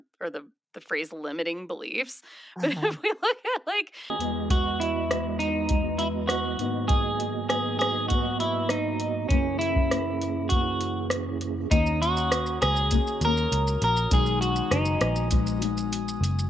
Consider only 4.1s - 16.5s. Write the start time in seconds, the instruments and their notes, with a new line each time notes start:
Already playing: nylon-string guitar D#3 C#4 F#4, clean electric guitar G#4
4.18 tonewheel organ E2 G#3 B3 D#5, nylon-string guitar E3 G#3 B3, closed hi-hat
4.24 tonewheel organ F#4
4.50 clean electric guitar F#4, kick, closed hi-hat
4.80 clean electric guitar E4, closed hi-hat
5.08 nylon-string guitar E3 G#3 B3, cross-stick, closed hi-hat
5.39 clean electric guitar D#4, closed hi-hat
5.69 nylon-string guitar E3 G#3 B3, kick, closed hi-hat
5.99 clean electric guitar E4, closed hi-hat
6.27 clean electric guitar F#4, cross-stick, closed hi-hat
6.59 tonewheel organ G#2 A#3 B3 D#5, nylon-string guitar G#2 D#3 F#3 B3 D#4, closed hi-hat
6.63 tonewheel organ F#4
6.88 clean electric guitar G#4, kick, closed hi-hat
7.20 closed hi-hat
7.49 nylon-string guitar D#3 F#3 B3 D#4, clean electric guitar G#4, cross-stick, closed hi-hat
7.79 clean electric guitar G#4, cross-stick, closed hi-hat
8.08 nylon-string guitar F#3, clean electric guitar F#4, kick, closed hi-hat
8.14 nylon-string guitar B3
8.40 clean electric guitar E4, closed hi-hat
8.69 clean electric guitar D#4, cross-stick, closed hi-hat
9.00 closed hi-hat
9.29 tonewheel organ F#2 A#3 C#4, nylon-string guitar F#2 C#3 E3 A#3 C#4, clean electric guitar C#4, kick, closed hi-hat
9.33 tonewheel organ E4 G#4
9.59 clean electric guitar E4, closed hi-hat
9.76 kick
9.90 nylon-string guitar C#3 E3 A#3 C#4, cross-stick, closed hi-hat
10.22 closed hi-hat
10.49 nylon-string guitar C#3 E3, clean electric guitar F#4, kick, closed hi-hat
10.54 nylon-string guitar A#3 C#4
10.81 closed hi-hat
11.10 cross-stick, closed hi-hat
11.41 closed hi-hat
11.70 picked electric bass D#2, nylon-string guitar D#3 A#3 C#4, clean electric guitar D#4, glass harmonica F#4 C#5 A#5 D#6, kick, closed hi-hat, shaker
11.75 nylon-string guitar F#4
11.86 shaker
12.02 clean electric guitar F#4, closed hi-hat, shaker
12.17 shaker
12.32 cross-stick, closed hi-hat, shaker
12.46 shaker
12.62 picked electric bass C#2, clean electric guitar G#4, cross-stick, closed hi-hat, shaker
12.76 shaker
12.90 nylon-string guitar D#3 A#3 C#4 F#4, kick, closed hi-hat, shaker
13.07 shaker
13.21 picked electric bass D#2, nylon-string guitar C#4 F#4, clean electric guitar A#4, closed hi-hat, shaker
13.25 nylon-string guitar A#3
13.37 shaker
13.52 picked electric bass C#2, closed hi-hat, shaker
13.67 shaker
13.82 picked electric bass A#1, clean electric guitar A#4, closed hi-hat, shaker
13.97 shaker
14.11 picked electric bass B1, nylon-string guitar D#3 G#3 D#4, glass harmonica B3 G#5 D#6, clean electric guitar G#4, kick, closed hi-hat, shaker
14.15 nylon-string guitar F#4
14.26 shaker
14.41 clean electric guitar F#4, closed hi-hat, shaker
14.56 shaker
14.71 picked electric bass F#1, clean electric guitar D#4, cross-stick, closed hi-hat, shaker
14.85 shaker
15.01 picked electric bass A#1, cross-stick, closed hi-hat, shaker
15.16 shaker
15.30 nylon-string guitar D#3 G#3 D#4 F#4, kick, closed hi-hat, shaker
15.47 shaker
15.60 nylon-string guitar G#3 D#4 F#4, closed hi-hat, shaker
15.77 shaker
15.93 closed hi-hat, shaker
16.08 shaker
16.21 picked electric bass F#1, closed hi-hat, shaker
16.39 shaker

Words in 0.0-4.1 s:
or the the phrase limiting beliefs. But uh-huh. if we look at like